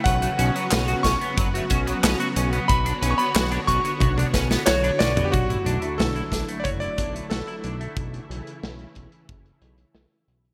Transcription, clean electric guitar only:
X:1
M:4/4
L:1/16
Q:1/4=91
K:D
V:1 name="Clean electric guitar"
B F C B, B F C B, B F C B, B F C B, | F D C B, F D C B, F D C B, F D C B, | F E D A, F E D A, F E D A, F E D A, | z16 |]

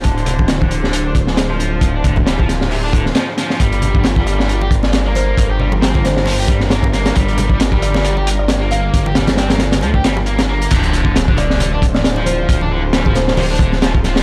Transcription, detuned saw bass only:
X:1
M:4/4
L:1/8
Q:"Swing 16ths" 1/4=135
K:Dm
V:1 name="Detuned saw bass" clef=bass
D,,,8 | D,,,4- D,,, D,,, z2 | G,,,8 | G,,,8 |
G,,,8 | G,,,4 D,, G,,,3 | D,,,8 | D,,,8 |]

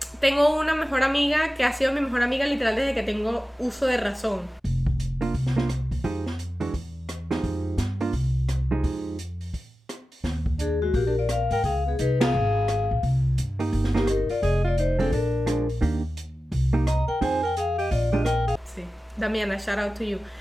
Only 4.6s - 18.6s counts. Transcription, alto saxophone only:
X:1
M:4/4
L:1/8
Q:"Swing" 1/4=172
K:Eb
V:1 name="Alto saxophone"
z8 | z8 | z8 | z8 |
z2 D A, (3B, D F B B | A _C E A4- A | z4 z B, E F | A F E C D3 z |
z6 e B | c B A G F G B A |]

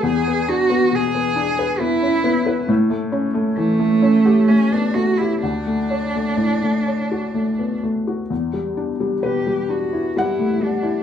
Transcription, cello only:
X:1
M:3/4
L:1/16
Q:1/4=65
K:Edor
V:1 name="Cello"
^G2 F2 G4 E4 | z4 A,4 C D F E | D8- D2 z2 | z4 G2 F2 E2 D2 |]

